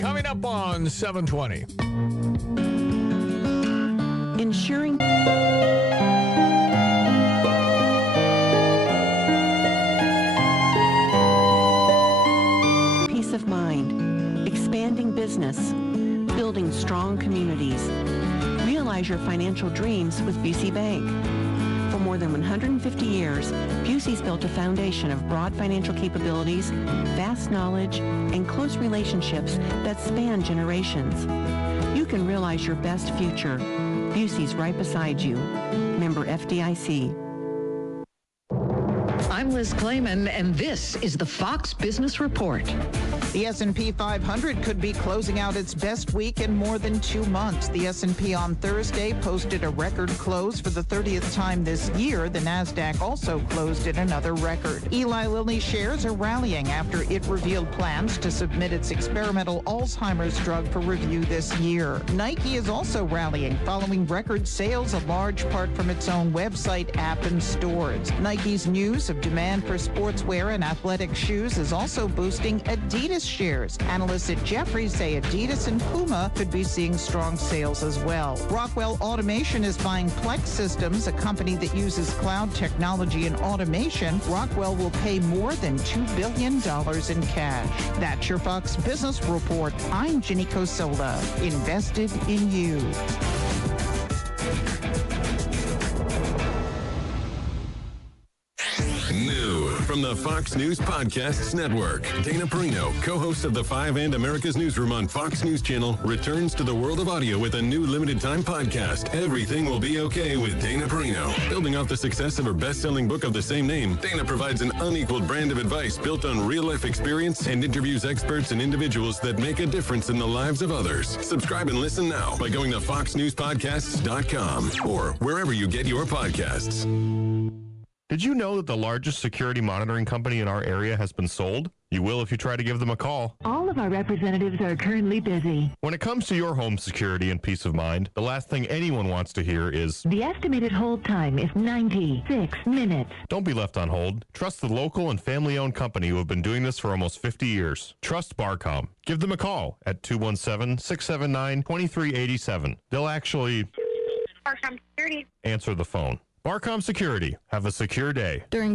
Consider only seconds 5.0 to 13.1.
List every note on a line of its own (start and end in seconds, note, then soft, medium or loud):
5.00 6.68 C3 medium
5.00 5.48 C4 soft
5.00 5.63 F5 medium
5.26 5.85 C5 soft
5.62 6.21 C4 soft
5.62 5.93 D#5 medium
5.92 6.00 G#5 medium
5.98 6.58 G3 soft
5.98 6.69 G5 medium
6.37 6.72 D#4 soft
6.70 8.86 G#2 medium
6.70 7.07 F5 medium
7.05 7.65 C4 soft
7.05 8.16 D#5 medium
7.44 8.01 C5 medium
7.80 8.38 C4 soft
8.15 8.75 D#3 soft
8.15 8.88 D5 medium
8.53 8.90 G#4 soft
8.89 11.07 F2 medium
8.89 10.00 F5 medium
9.28 9.86 D#4 soft
9.64 10.23 D#5 soft
9.99 10.60 D#4 soft
9.99 10.38 G#5 medium
10.36 10.97 C3 soft
10.36 10.74 C6 medium
10.73 11.12 G#4 soft
10.73 11.10 A#5 medium
11.11 13.06 G2 medium
11.11 12.27 B5 medium
11.51 12.11 D4 soft
11.88 12.48 D5 soft
12.25 12.86 D4 soft
12.25 12.64 C6 medium
12.62 13.06 D3 soft
12.62 13.06 D6 medium
13.00 13.06 F4 soft